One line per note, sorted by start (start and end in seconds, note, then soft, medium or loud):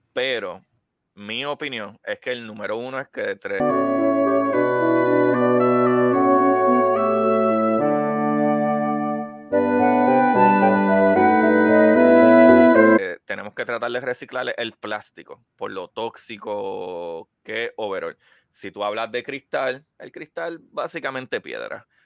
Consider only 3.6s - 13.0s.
3.60 3.73 D3 soft
3.60 3.72 B3 soft
3.60 3.72 D5 soft
3.60 3.72 F#5 soft
3.70 4.53 A2 soft
3.70 4.52 C#4 medium
3.70 3.83 F#4 soft
3.70 4.54 C#5 soft
3.70 4.52 E5 soft
3.98 4.10 E4 soft
4.26 4.38 G4 medium
4.52 6.10 B2 soft
4.52 4.65 D4 medium
4.52 5.32 F#4 medium
4.52 5.36 B4 medium
4.52 6.10 D5 medium
4.80 5.06 E4 medium
5.07 5.35 D4 medium
5.33 6.14 B3 medium
5.33 6.97 F#4 medium
5.33 5.59 D5 medium
5.60 5.88 E5 medium
5.86 6.13 D5 medium
6.13 7.81 A2 medium
6.13 6.40 C#4 medium
6.13 6.98 C#5 medium
6.13 6.97 F#5 medium
6.40 6.53 C#4 medium
6.67 6.80 B3 medium
6.95 7.78 A3 medium
6.95 7.25 G4 soft
6.95 7.80 E5 soft
7.23 7.53 F#4 soft
7.51 7.79 E4 soft
7.80 9.23 D3 soft
7.80 9.21 A3 soft
7.80 9.20 D4 soft
7.80 9.21 D5 soft
7.80 9.21 F#5 soft
9.52 9.78 G2 medium
9.52 10.36 B3 medium
9.52 10.31 D4 medium
9.52 11.12 B4 medium
9.52 9.58 D5 medium
9.79 10.06 A2 medium
9.79 10.09 F#5 medium
10.07 10.19 C3 medium
10.07 10.35 G5 medium
10.35 10.47 B2 medium
10.35 11.15 G3 medium
10.35 11.17 D4 medium
10.35 10.61 A5 loud
10.62 10.74 A2 medium
10.62 10.68 G5 medium
10.88 11.15 G2 medium
10.88 11.17 E5 medium
11.15 11.27 F#2 medium
11.15 11.97 A3 medium
11.15 11.97 D#4 medium
11.15 11.94 B4 medium
11.15 11.42 F#5 medium
11.42 11.68 G2 medium
11.42 11.49 E5 medium
11.69 11.95 A2 medium
11.69 11.98 D#5 medium
11.95 12.21 G2 medium
11.95 12.74 B3 medium
11.95 12.75 E4 medium
11.95 12.74 B4 medium
11.95 12.77 E5 loud
12.22 12.48 A2 medium
12.49 12.61 F#2 medium
12.75 12.98 A2 medium
12.75 12.98 A3 medium
12.75 12.98 E4 medium
12.75 12.98 C5 loud
12.75 12.98 C5 medium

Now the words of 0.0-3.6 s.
Pero mi opinión es que el número uno es que